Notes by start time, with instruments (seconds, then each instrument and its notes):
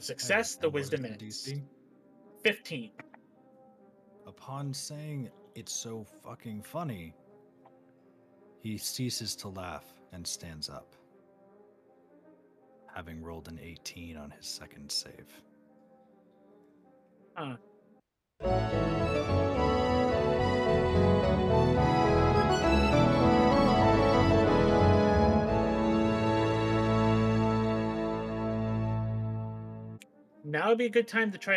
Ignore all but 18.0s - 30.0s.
18.40 lute A3 E4 C#5, violin section C#5 F#5
18.44 double bass section A1, lute A2, cello section A2, bassoon F#3, viola section A4
18.72 double bass section G#1, cello section G#2, lute G#2, bassoon E3, violin section E5
19.00 double bass section E1, cello section E2, lute E2, bassoon E4, violin section E6
19.15 bassoon D4, violin section D6
19.25 double bass section F#1, cello section F#2, lute A3 F#4 C#5, bassoon C#4, violin section C#5
19.29 lute F#2, viola section A4, violin section C#6
19.55 double bass section D2, cello section D2, lute D2, bassoon B3, violin section B5
19.84 double bass section E1, cello section E2, lute E2
20.08 double bass section D2, bassoon A3, lute B3 F#4 B4, violin section B4
20.13 cello section D2, lute D2, viola section F#4, violin section A5
20.39 double bass section F#1, lute F#2, cello section F#2, bassoon B3, violin section B5
20.66 double bass section E1, lute E2, cello section E2, bassoon A3, violin section A5
20.94 double bass section F#1, cello section F#2, lute F#2, bassoon G#3, violin section G#5
21.22 double bass section D2, cello section D2, lute D2, bassoon F#3, violin section F#5
21.50 double bass section E1, cello section E2, lute E2, bassoon A3, violin section A5
21.74 cello section D2, lute B3 E4 G#4, bassoon B3, viola section E4, violin section B5
21.78 double bass section D2, lute D2, violin section G#4
22.05 double bass section E1, cello section E2, lute E2, bassoon G#3, violin section G#5
22.34 lute D2, cello section D2, double bass section D2, bassoon G#4, violin section G#6
22.49 bassoon F#4, violin section F#6
22.59 lute C#4 E4 A4, viola section E4
22.64 cello section C#2, double bass section C#2, bassoon E4, violin section A4 E6
22.92 double bass section E1, cello section E2, lute E2, bassoon D4, violin section D6
23.06 bassoon C#4, violin section C#6
23.20 cello section D2, double bass section D2, lute D2, bassoon B3, violin section B5
23.48 cello section E2, lute C#4 E4 A4, bassoon C#4, viola section E4, violin section C#6
23.53 double bass section E1, lute E2, violin section A4
23.67 bassoon B3, violin section B5
23.82 double bass section G#1, cello section G#2, lute G#2, bassoon A3, violin section A5
23.98 bassoon C#4, violin section C#6
24.14 double bass section F#1, cello section F#2, lute F#2, bassoon B3, violin section B5
24.30 bassoon A3, violin section A5
24.43 double bass section E1, cello section E2, bassoon G#3, lute D4 E4 B4, viola section D4, violin section G#5
24.47 lute E2, violin section B4
24.79 double bass section F#1, cello section F#2, lute F#2
25.12 cello section D2, lute D2, double bass section D2
25.47 double bass section A1, cello section A2, lute A2, bassoon A3, viola section E4, violin section C#5 A5
25.55 lute A3
25.62 lute C#4
25.69 lute E4
25.76 lute A4
25.83 lute E5